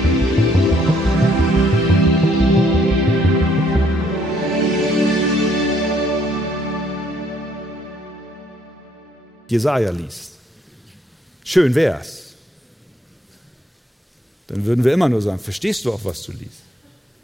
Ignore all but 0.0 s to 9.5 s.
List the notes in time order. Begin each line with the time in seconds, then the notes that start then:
Already playing: C2 E3 G3 C4 D4 G4 A4 D5
0.04 E2
0.21 C2
0.38 A#2
0.55 G2
0.71 E2
0.78 C5
0.88 E3
1.05 C2
1.22 C3
1.39 E2
1.56 C2
1.73 A#2
1.90 G2
2.06 E2
2.23 E3
2.40 C2
2.57 C3
2.74 E2
2.91 C2
3.07 A#2
3.24 G2
3.41 E2
3.58 E3
3.74 D2 F#3
3.85 A3
3.95 D4
4.05 A4
4.15 D5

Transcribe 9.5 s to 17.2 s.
Jesaja liest. Schön wär's. Dann würden wir immer nur sagen, verstehst du auch, was du liest?